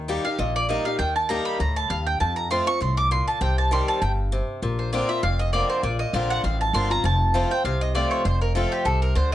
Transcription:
Already playing: D#2 D#3
0.08 G3 A#3 D#4 G4
0.24 D#4 G4 F5
0.38 A#1 A#2 D#5
0.56 D5
0.69 G3 A#3 D#4 G4 D#5
0.85 D#4 G4 F5
0.99 D#2 D#3 G5
1.16 A5
1.29 G3 A#3 D#4 G4 A#5
1.45 B5
1.59 D2 A2 A#5
1.76 A5
1.90 D#2 G2 F5
2.07 G5
2.20 F2 A5
2.36 A#5
2.51 F3 A3 C4 F4 C6
2.67 C4 F4 C#6
2.81 C2 A2 C6
2.97 D6
3.11 A#2 C6
3.28 A5
3.41 C2 C3 G5
3.58 A5
3.71 D#3 G3 C4 G4 C6
3.88 A5
4.01 G1 G2 G5
4.32 C3
4.62 A#1 A#2
4.79 C5
4.93 D3 A#3 C4 F4 D5
5.09 C4 F4 E5
5.23 F1 F2 F5
5.39 D#5
5.53 D3 A#3 C4 F4 D5
5.70 C5
5.83 A#1 A#2 D5
5.99 D#5
6.13 A#1 D3 A#3 C4 F4 F5
6.30 F#5
6.43 A1 F2 F5
6.61 A5
6.73 G1 D3 A#3 C4 F4 C6
6.90 C4 F4 A#5
7.04 F1 F2 A5
7.34 F3 A3 C4 F4
7.51 C4 F4 G5
7.64 C2 C3 F5
7.81 D#5
7.95 F3 A3 C4 F4 D5
8.11 C#5
8.25 F1 F2 C5
8.41 A#4
8.55 F3 A3 C4 F4 A4
8.72 G4
8.85 C2 C3 A4
9.02 A#4
9.15 D2 D3 C5

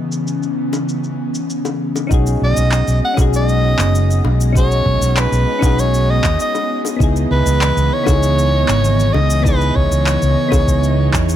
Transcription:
Already playing: C#3 E3 B3 C#4 D#4 E4 G#4
0.12 shaker
0.27 shaker
0.43 shaker
0.73 high bongo, shaker
0.89 shaker
1.04 shaker
1.35 shaker
1.50 shaker
1.65 high bongo, shaker
1.96 high bongo, shaker
2.07 B1 C#4 D#4, kick
2.11 G#3 B3 F#4 G#4 D#5, shaker
2.27 shaker
2.42 B1 D#5
2.57 B1, shaker
2.72 clap, shaker
2.88 B1, shaker
3.05 F#5
3.14 B1 C#4 D#4, kick, high bongo
3.18 F#4 G#4, shaker
3.34 D#5, shaker
3.49 shaker
3.79 F#1, clap, shaker
3.95 shaker
4.11 shaker
4.24 B1, high bongo
4.41 shaker
4.53 C#4 D#4, kick, shaker
4.57 F#4 G#4 C#5
4.71 shaker
4.86 B1, kick
5.01 B1, shaker
5.17 B4, clap, shaker
5.32 B1, shaker
5.59 B1 C#4 D#4, kick, high bongo
5.63 F#4 G#4, shaker
5.79 C#5, shaker
5.94 shaker
6.11 D#5
6.24 D#2, kick, clap, shaker
6.40 D#5, shaker
6.55 high bongo, shaker
6.85 high bongo, shaker
6.97 C#2 B3 D#4, kick
7.01 C#3 E3 E4 G#4, shaker
7.16 shaker
7.31 C#2 B4
7.46 C#2, shaker
7.61 clap, shaker
7.77 C#2, shaker
7.94 C#5
8.04 C#2 B3 D#4, kick, high bongo
8.08 E4 G#4, shaker
8.23 shaker
8.39 shaker
8.68 G#1, clap, shaker
8.84 shaker
9.00 shaker
9.13 C#2 D#5, high bongo
9.30 shaker
9.42 B3 D#4 B4, kick
9.46 E4 G#4, shaker
9.61 shaker
9.76 C#2 C#5, kick
9.91 C#2, shaker
10.06 clap, shaker
10.22 C#2, shaker
10.49 C#2 B3 D#4, kick, high bongo
10.53 E4 G#4, shaker
10.67 kick, shaker
10.84 shaker
11.13 E2, kick, clap, shaker
11.29 shaker

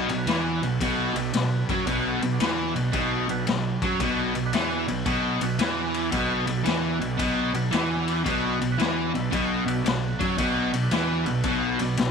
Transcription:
Already playing: D4 F#4 B4
0.09 B1 B2, ride
0.17 D4 F#4 B4
0.26 E2 E3, snare, ride
0.61 B1 B2, ride
0.80 B1 B2, kick, ride
1.13 B1 D4 F#4 B4, ride
1.17 B2
1.33 B1 B2, snare, ride
1.69 F#2 F#3, kick, ride
1.85 B1 B2 D4 F#4 B4, kick, ride
2.21 B1 B2, ride
2.32 D4 F#4 B4
2.40 E2 E3, snare, ride
2.76 B1 B2, ride
2.93 B1 B2, kick, ride
3.28 B1 B2 D4 F#4 B4, ride
3.47 B1 B2, snare, ride
3.82 F#2 F#3, kick, ride
3.99 B1 B2 D4 F#4 C#5, kick, ride
4.35 B1 B2, ride
4.46 D4 F#4 B4
4.53 E2 E3, snare, ride
4.88 B1 B2, ride
5.06 B1 B2, kick, ride
5.41 B1 B2 D4 F#4 B4, ride
5.59 E2 E3, snare, ride
5.94 ride
6.11 B1 B2 D4 F#4 B4, kick, ride
6.47 B1 B2, ride
6.57 D4 F#4 B4
6.64 E2 E3, snare, ride
7.00 B1 B2, ride
7.18 B1 B2, kick, ride
7.54 B1 B2 D4 F#4 B4, ride
7.71 E2 E3, snare, ride
8.08 ride
8.24 B1 B2 D4 F#4 B4, kick, ride
8.60 B1 B2, ride
8.72 D4 F#4 B4
8.78 E2 E3, snare, ride
9.14 B1 B2, ride
9.31 B1 B2, kick, ride
9.66 B1 B2 D4 F#4 B4, ride
9.85 B1 B2, snare, ride
10.19 F#2 F#3, kick, ride
10.38 B1 B2 D4 F#4 B4, kick, ride
10.73 B1 B2, ride
10.83 D4 F#4 B4
10.91 E2 E3, snare, ride
11.26 B1 B2, ride
11.44 B1 B2, kick, ride
11.78 B1 B2 D4 F#4 B4, ride
11.97 B1 B2, snare, ride

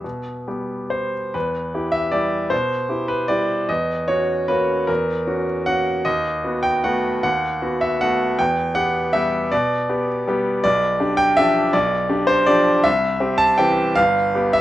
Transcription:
Already playing: E5 E6
0.04 B2
0.48 G3 B3 G4
0.90 C5
1.34 E2 B4
1.74 E4 G4
1.92 E5
2.11 G3 E4 G4 D5
2.50 B2 C5
2.89 E4 G4
3.08 B4
3.28 G3 E4 G4 D5
3.69 E2 D#5
4.08 C#4 F#4 C#5
4.48 A#3 C#4 F#4 B4
4.87 E2 A#4
5.27 C#4 F#4
5.66 A#3 C#4 F#4 F#5
6.05 D#2 D#5
6.44 B3 F#4
6.63 G5
6.84 A3 B3 F#4 F#5
7.23 D#2 F#5
7.62 B3 F#4
7.81 E5
8.01 A3 B3 F#4 F#5
8.38 E2 G5
8.75 B3 G4 F#5
9.13 G3 B3 G4 E5
9.51 B2 D5
9.89 B3 G4
10.27 G3 B3 G4
10.63 B1 D5
11.00 D4 G4
11.17 G5
11.37 F3 D4 G4 E5
11.73 B1 D5
12.09 D4 G4
12.27 C5
12.46 F3 D4 G4 D5
12.84 C2 E5
13.20 C4 G4
13.38 A5
13.58 E3 C4 G4 G5
13.95 G1 F5
14.35 B3 G4
14.53 E5

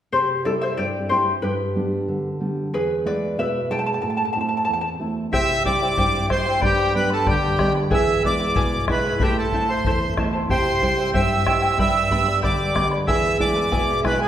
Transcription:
0.12 C3 G4 C5
0.45 G3 C4 E4 A4 D5
0.61 C5 E5
0.78 G2 G4 D5
1.09 G3 C4 E4 G4 C5
1.42 G2 G4 B4
1.75 G3 B3 D4
2.08 D3
2.40 G3 B3 D4
2.74 E2 G#4 B4
3.05 G#3 B3 E4 B4 D5
3.38 B2 B4 E5
3.70 G#3 B3 E4 G5 A5
3.79 A5
3.86 A5
3.94 A5
4.02 A2 A5
4.10 A5
4.17 A5
4.25 A5
4.33 A3 C4 A5
4.37 E4 A5
4.49 A5
4.57 A5
4.65 E2 A5
4.73 A5
4.81 A5
4.99 A3 C4 E4
5.32 C3 E4 G4 C5 E5 G5, bombo low
5.65 G3 C4 E4 C5 D5 E5 G5, bombo low
5.81 E4 C5 G5
5.97 G2 E4 G4 C5 E5 G5, bombo low
6.29 G3 C4 E4 C5 E5 G5, bombo rim, bombo low
6.45 E4 C5 G5
6.61 G2 G4 B4 D5 G5 B5, bombo low
6.93 G3 B3 D4 B4 D5 G5 B5
7.10 A4 B4 D5 B5
7.26 D3 G4 B4 D5 G5 B5, bombo low
7.59 G3 B3 D4 B4 D5 G5 B5, bombo rim, bombo low
7.75 B4 D5 B5
7.91 E2 E4 G#4 B4 E5 G#5, bombo low
8.23 G#3 B3 E4 B4 D5 E5 G#5, bombo low
8.40 E4 B4 G#5
8.56 B2 E4 G#4 B4 E5 G#5, bombo low
8.88 G#3 B3 E4 B4 E5 G#5, bombo rim, bombo low
9.05 E4 B4 G#5
9.20 A2 E4 G4 A4 C5 E5 A5, bombo low
9.38 A4
9.52 A3 C4 E4 C5 E5 A5, bombo low
9.69 E4 C5 A5
9.85 E2 E4 A4 C5 E5 A5, bombo low
10.17 A3 C4 E4 C5 E5 A5, bombo rim, bombo low
10.33 E4 C5 A5
10.49 C3 E4 G4 C5 E5 G5, bombo low
10.82 G3 C4 E4 C5 E5 G5, bombo low
10.98 E4 C5 G5
11.13 G2 E4 G4 C5 E5 G5, bombo low
11.46 G3 C4 E4 C5 E5 G5, bombo rim, bombo low
11.62 E4 C5 G5
11.79 G2 G4 B4 D5 E5 G5 B5, bombo low
12.10 G3 B3 D4 B4 D5 G5 B5, bombo low
12.26 B4 D5 B5
12.42 D3 G4 B4 D5 G5 B5, bombo low
12.74 G3 B3 D4 B4 D5 G5 B5, bombo rim, bombo low
12.91 B4 D5 B5
13.07 E2 E4 G#4 B4 E5 G#5, bombo low
13.39 G#3 B3 E4 B4 D5 E5 G#5, bombo low
13.55 E4 B4 G#5
13.71 B2 E4 G#4 B4 E5 G#5, bombo low
14.03 G#3 B3 E4 B4 E5 G#5, bombo rim, bombo low
14.19 E4 G#4 B4 G#5

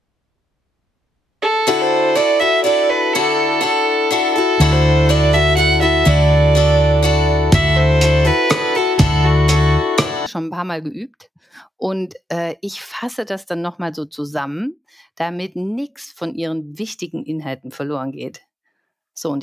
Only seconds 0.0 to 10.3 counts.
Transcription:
1.43 A4
1.67 D3 D4 E4 F#4 A4
1.81 C5
2.15 D4 E4 F#4 A4 D5
2.39 E4 F#4 A4 E5
2.64 D4 E4 F#4 A4 D5
2.90 B4
3.13 D3 D4 E4 F#4 A4
3.61 D4 E4 F#4 A4
4.11 D4 E4 F#4 A4
4.34 E4 A4
4.38 F#4
4.60 D2 D3 D4 E4 F#4 A4
4.72 C5
5.09 D4 E4 F#4 A4 D5
5.33 E4 F#4 A4 E5
5.57 D4 E4 F#4 A4 F#5
5.81 E4 F#4 A4 E5
6.05 D2 D3 D4 E4 F#4 A4 D5
6.55 D4 E4 F#4 A4
7.03 D4 E4 F#4 A4
7.52 D2 D3 D4 E4 F#4 A4 E5, kick, closed hi-hat
7.77 C5
8.01 D4 E4 F#4 A4, closed hi-hat
8.25 E4 F#4 A4 B4
8.50 D4 E4 F#4 A4, cross-stick, closed hi-hat
8.75 E4 F#4 A4
8.98 D2 D3 D4 E4 F#4 A4, kick, closed hi-hat
9.25 F#4
9.48 D4 E4 F#4 A4, closed hi-hat
9.98 D4 E4 F#4 A4, cross-stick, closed hi-hat

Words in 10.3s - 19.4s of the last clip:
schon ein paar Mal geübt und äh, ich fasse das dann nochmal so zusammen, damit nichts von ihren wichtigen Inhalten verloren geht. So, und